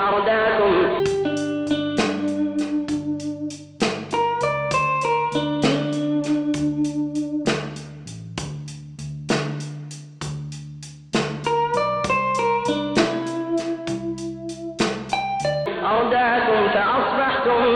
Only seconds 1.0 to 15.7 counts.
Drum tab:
HH |xxxxxxxxxxxx|xxxxxxxxxxxx|xxxxxxxxxxxx|xxxxxxxxxxxx|
SD |---o-o---o--|---o-o---o--|---o-----o--|---o-o---o--|
BD |o-----o-----|o-----o-----|o-----o-----|o-----o-----|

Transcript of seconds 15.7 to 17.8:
أرداكم فأصبحتم